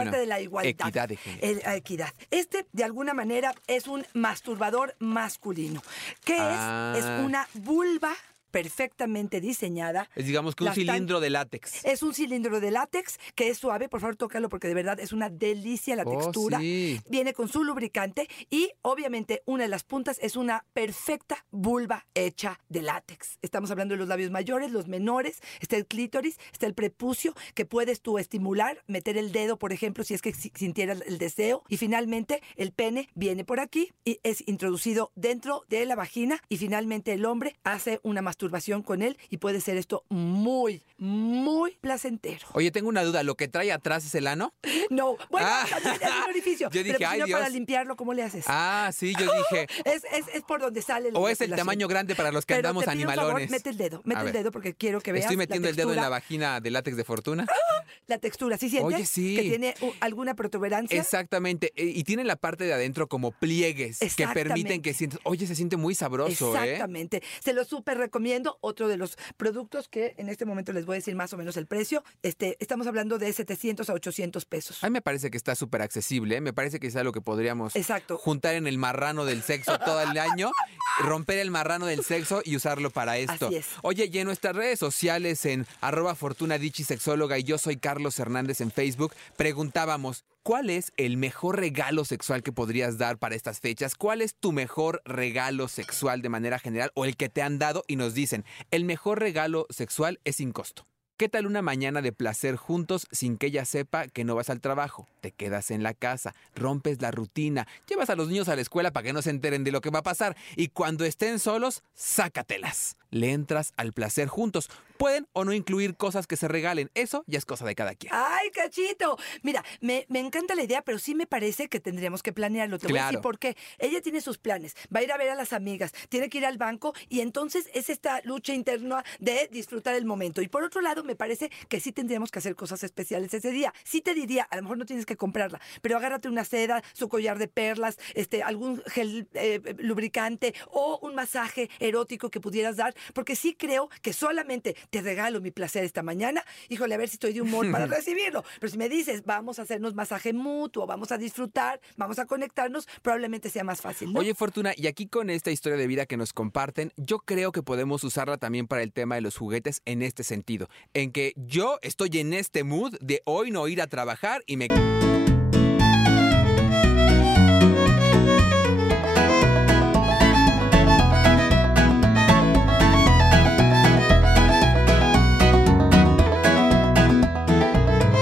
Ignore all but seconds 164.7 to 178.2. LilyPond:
<<
  \new Staff \with { instrumentName = "Fiddle" } { \time 4/4 \key e \major \tempo 4 = 231 a'2 r2 | a''8 gis''8 fis''8 f''8 e''8 a'8 cis''8 e''8 | dis''8 e''8 fis''8 g''8 fis''8 e''8 dis''8 cis''8 | dis''8 cis''8 a'8 cis''8 dis''8 cis''8 b'8 a'8 |
gis'8 a'8 b'8 c''8 b'4 r4 | \tuplet 3/2 { r8 gis''8 a''8 } b''8 a''8 gis''8 b'8 e''8 a''8 | gis''8 fis''8 e''8 dis''8 e''8 r4. | r8 dis''8 cis''8 b'8 cis''8 e''8 a''8 cis'''8 |
b''8 a''8 gis''8 fis''8 gis''8 a''8 fis''8 dis''8 | e''8 fis''8 gis''8 a''8 gis''8 b'8 e''8 gis''8 | fis''2 r2 | \tuplet 3/2 { b'8 a'8 b'8 } cis''8 e''4 r4. |
r4 a'8 g'8 gis'8 a'8 b'8 c''8 | }
  \new Staff \with { instrumentName = "Mandolin" } { \time 4/4 \key e \major r1 | r1 | r1 | r1 |
r4 <b e' b' gis''>8 r4. <b e' b' gis''>8 r8 | r4 <a e' cis'' a''>8 r4. <a e' cis'' a''>8 r8 | r4 <b e' b' gis''>8 r4. <b e' b' gis''>8 r8 | r4 <a e' cis'' a''>8 r4. <a e' cis'' a''>8 r8 |
r4 <b e' b' gis''>8 r4. <b e' b' gis''>8 r8 | r4 <b e' b' gis''>8 r4. <b e' b' gis''>8 r8 | r4 <b fis' dis'' b''>8 r4. <b fis' dis'' b''>8 r8 | r4 <b e' b' gis''>8 r4. <b e' b' gis''>8 r8 |
r1 | }
  \new Staff \with { instrumentName = "Five-string banjo" } { \time 4/4 \key e \major r1 | r1 | r1 | r1 |
e'8 e'8 b8 e'8 e'8 e'8 e'8 b8 | a8 e'8 cis'8 a'8 e'8 cis'8 a'8 a8 | b8 e'8 e'8 e'8 e'8 e'8 e'8 b8 | e'8 a'8 a8 e'8 a'8 cis'8 e'8 a8 |
b8 e'8 e'8 e'8 e'8 e'8 e'8 b8 | e'8 e'8 b8 e'8 e'8 e'8 e'8 b8 | fis'4 b8 fis'8 a'8 dis'8 fis'8 b8 | e8 e'8 e'8 b8 e'8 e'8 b8 e'8 |
e'8 b8 e'8 e'8 e'8 e'8 e'8 e'8 | }
  \new Staff \with { instrumentName = "Steel-string acoustic guitar" } { \time 4/4 \key e \major << { r4 <e a cis' e'>8 <cis' e'>8 r4 <e a cis' e'>4 | r4 <e a cis' e'>8 <cis' e'>8 r2 | r4 <fis b dis' fis'>8 <dis' fis'>8 r4 <fis b dis' fis'>4 | r4 <fis b dis' fis'>4 r2 |
r4 <e gis b e'>4 r4 <e gis b e'>4 | r4 <e a cis' e'>8 <cis' e'>8 r4 <e a cis' e'>4 | r4 <e gis b e'>8 <b e'>8 r4 <e gis b e'>8 <b e'>8 | r4 <e a cis' e'>4 r4 <e a cis' e'>4 |
r4 <e gis b e'>8 <b e'>8 r4 <e gis b e'>8 <b e'>8 | r4 <e gis b e'>8 <b e'>8 r4 <e gis b e'>4 | r4 <fis b dis' fis'>8 <dis' fis'>8 r4 <fis b dis' fis'>8 <dis' fis'>8 | r4 <e gis b e'>8 <b e'>8 r4 <e gis b e'>8 <b e'>8 |
r4 <e gis b e'>8 <b e'>8 r2 | } \\ { a,2 e,2 | a,2 gis,4 a,4 | b,2 fis,2 | b,2 gis,4 fis,4 |
r2 b,2 | a,2 e,2 | e,2 b,2 | a,2 e,2 |
e,2 b,2 | e,2 b,2 | b,2 fis,2 | e,2 b,2 |
e,2 fis,4 gis,4 | } >> }
  \new Staff \with { instrumentName = "Upright bass" } { \clef bass \time 4/4 \key e \major a,,2 e,,2 | a,,2 e,,2 | b,,2 fis,2 | b,,2 fis,2 |
e,2 b,,2 | a,,4 a,,4 gis,,4 fis,,4 | e,,2 b,,2 | a,,4 a,,4 gis,,4 fis,,4 |
e,,2 b,,2 | e,,2 b,,2 | b,,4 b,,4 cis,4 dis,4 | e,2 b,,2 |
e,2 b,,2 | }
>>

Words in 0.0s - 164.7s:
parte de la igualdad. Equidad de género. El- equidad. Este, de alguna manera, es un masturbador masculino. ¿Qué Ah. es? Es una vulva perfectamente diseñada. Es digamos que un cilindro de látex. Es un cilindro de látex que es suave, por favor tócalo porque de verdad es una delicia la Oh, textura. sí. Viene con su lubricante y obviamente una de las puntas es una perfecta vulva hecha de látex. Estamos hablando de los labios mayores, los menores, está el clítoris, está el prepucio que puedes tú estimular, meter el dedo, por ejemplo, si es que si- sintieras el deseo y finalmente el pene viene por aquí y es introducido dentro de la vagina y finalmente el hombre hace una masturbación con él y puede ser esto muy, muy placentero. Oye, tengo una duda. ¿Lo que trae atrás es el ano? No, bueno, Ah. también es un orificio. Yo dije, pero si ay, no, para Dios. limpiarlo, ¿cómo le haces? Ah, sí, yo dije. Es, es, es por donde sale la O es el tamaño grande para los que Pero andamos te pido un favor, animalones. mete el dedo, mete el dedo porque quiero que veas Estoy metiendo la el dedo en la vagina de látex de fortuna. la textura. ¿Sí sientes? Oye, sí. Que tiene alguna protuberancia. Exactamente. Eh, Y tiene la parte de adentro como pliegues que permiten que sientas. Oye, se siente muy sabroso, ¿eh? Exactamente. Se lo súper recomiendo. Otro de los productos que en este momento les voy a decir más o menos el precio. Este, estamos hablando de 700 a 800 pesos. A mí me parece que está súper accesible. ¿eh? Me parece que es algo que podríamos Exacto. juntar en el marrano del sexo todo el año, romper el marrano del sexo y usarlo para esto. Así es. Oye, y en nuestras redes sociales, en arroba Fortuna Dichi Sexóloga y yo soy Carlos Hernández en Facebook, preguntábamos, ¿cuál es el mejor regalo sexual que podrías dar para estas fechas? ¿Cuál es tu mejor regalo sexual de manera general o el que te han dado? Y nos dicen, el mejor regalo sexual es sin costo. ¿Qué tal una mañana de placer juntos sin que ella sepa que no vas al trabajo? Te quedas en la casa, rompes la rutina, llevas a los niños a la escuela para que no se enteren de lo que va a pasar y cuando estén solos, sácatelas. Le entras al placer juntos. Pueden o no incluir cosas que se regalen, eso ya es cosa de cada quien. ¡Ay, cachito! Mira, me, me encanta la idea, pero sí me parece que tendríamos que planearlo. Te voy a Claro. decir por qué. Ella tiene sus planes, va a ir a ver a las amigas, tiene que ir al banco y entonces es esta lucha interna de disfrutar el momento. Y por otro lado, me parece que sí tendríamos que hacer cosas especiales ese día. Sí te diría, a lo mejor no tienes que comprarla, pero agárrate una seda, su collar de perlas, este, algún gel eh, lubricante o un masaje erótico que pudieras dar, porque sí creo que solamente te regalo mi placer esta mañana, híjole, a ver si estoy de humor para recibirlo. Pero si me dices, vamos a hacernos masaje mutuo, vamos a disfrutar, vamos a conectarnos, probablemente sea más fácil. ¿no? Oye, Fortuna, y aquí con esta historia de vida que nos comparten, yo creo que podemos usarla también para el tema de los juguetes en este sentido. En que yo estoy en este mood de hoy no ir a trabajar y me